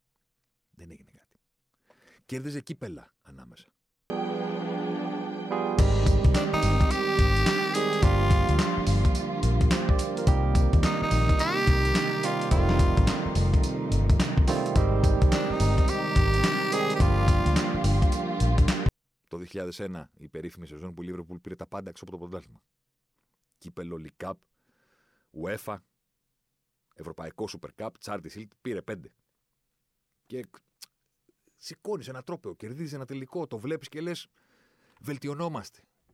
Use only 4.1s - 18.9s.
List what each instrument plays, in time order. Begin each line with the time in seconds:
Already playing: string section F3 B3 D4 G#4 G5, tine electric piano G3 B3 F4 G#4
5.51 tine electric piano G3 B3 F4 G#4
5.78 fingered electric bass G#1, tine electric piano D#3 G3 G#3 C4 G4, string section D#3 C4 G4, kick, closed hi-hat, crash, tambourine
6.06 kick, closed hi-hat, tambourine
6.24 fingered electric bass C2, kick, closed hi-hat
6.34 tenor saxophone D4, snare, clap, closed hi-hat, tambourine
6.53 tenor saxophone D#4, muted fingered electric bass stroke
6.63 fingered electric bass G1, open hi-hat, tambourine
6.81 kick, closed hi-hat
6.91 tenor saxophone G4, closed hi-hat, tambourine
7.19 fingered electric bass G#1, kick, closed hi-hat
7.37 closed hi-hat
7.46 snare, clap, closed hi-hat, tambourine
7.74 tine electric piano D#3 G3 G#3 C4 G4, tenor saxophone G#4, closed hi-hat, tambourine
7.93 closed hi-hat
8.03 fingered electric bass G1, string section D3 F3 A#3 F4, tine electric piano F3 G3 A#3 D4 G4, tenor saxophone F4, kick, closed hi-hat, tambourine
8.31 kick, closed hi-hat, tambourine
8.49 fingered electric bass D2, closed hi-hat
8.59 snare, clap, closed hi-hat, tambourine
8.77 muted fingered electric bass stroke
8.87 fingered electric bass G1, open hi-hat, tambourine
9.05 kick, closed hi-hat
9.15 closed hi-hat, tambourine
9.43 fingered electric bass A#1, closed hi-hat
9.61 kick, closed hi-hat
9.71 tine electric piano G4 C5, snare, clap, closed hi-hat, tambourine
9.89 tine electric piano G4 D5, kick
9.99 closed hi-hat, tambourine
10.17 tine electric piano F4 A#4, closed hi-hat
10.27 fingered electric bass C2, string section C3 D#3 D#4, tine electric piano D#3 G3 A#3 C4 G4, kick, closed hi-hat, tambourine
10.55 kick, closed hi-hat, tambourine
10.73 fingered electric bass D#2, kick, closed hi-hat
10.83 tenor saxophone D#4, snare, clap, closed hi-hat, tambourine
11.02 tenor saxophone D#4, muted fingered electric bass stroke
11.11 fingered electric bass A#1, open hi-hat, tambourine
11.29 kick, closed hi-hat
11.39 tenor saxophone G4, closed hi-hat, tambourine
11.67 fingered electric bass C2, kick, closed hi-hat
11.85 closed hi-hat
11.95 snare, clap, closed hi-hat, tambourine
12.23 tine electric piano D#3 G3 A#3 C4 G4, tenor saxophone F4, closed hi-hat, tambourine
12.41 closed hi-hat
12.51 fingered electric bass F1, tine electric piano D#3 G3 G#3 C4 F4, string section F3 A3, tenor saxophone F4, kick, closed hi-hat, tambourine
12.59 tine electric piano A3
12.69 snare
12.79 kick, closed hi-hat, tambourine
12.97 fingered electric bass A1, kick, closed hi-hat
13.07 snare, clap, closed hi-hat, tambourine
13.25 muted fingered electric bass stroke
13.35 fingered electric bass F1, open hi-hat, tambourine
13.54 kick, closed hi-hat
13.64 closed hi-hat, tambourine
13.91 fingered electric bass G1, closed hi-hat
14.10 kick, closed hi-hat
14.20 snare, clap, closed hi-hat, tambourine
14.38 kick
14.47 tine electric piano D#3 G3 A3 C4 F4, snare, open hi-hat, tambourine
14.66 closed hi-hat
14.76 fingered electric bass G#1, string section D#3 C4 D#4 G4, tine electric piano D#3 G3 G#3 C4 G4, kick, closed hi-hat, tambourine
15.04 kick, closed hi-hat, tambourine
15.22 fingered electric bass C2, kick, closed hi-hat
15.32 tenor saxophone D4, snare, clap, closed hi-hat, tambourine
15.50 tenor saxophone D#4, muted fingered electric bass stroke
15.60 fingered electric bass G1, open hi-hat, tambourine
15.78 kick, closed hi-hat
15.88 tenor saxophone G4, closed hi-hat, tambourine
16.16 fingered electric bass G#1, kick, closed hi-hat
16.34 closed hi-hat
16.44 snare, clap, closed hi-hat, tambourine
16.72 tine electric piano D#3 G3 G#3 C4 G4, tenor saxophone G#4, closed hi-hat, tambourine
16.90 closed hi-hat
16.96 tenor saxophone G4
17.00 fingered electric bass G1, string section D3 F3 A#3 F4, tine electric piano F3 G3 A3 D4 G4, tenor saxophone F4, kick, closed hi-hat, tambourine
17.07 tine electric piano A#3
17.28 kick, closed hi-hat, tambourine
17.46 fingered electric bass D2, closed hi-hat
17.56 snare, clap, closed hi-hat, tambourine
17.74 muted fingered electric bass stroke
17.84 fingered electric bass G1, open hi-hat, tambourine
18.02 kick, closed hi-hat
18.12 closed hi-hat, tambourine
18.40 fingered electric bass A#1, closed hi-hat
18.58 kick, closed hi-hat
18.68 snare, clap, closed hi-hat, tambourine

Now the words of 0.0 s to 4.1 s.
Δεν έγινε κάτι. Κέρδιζε κύπελα ανάμεσα.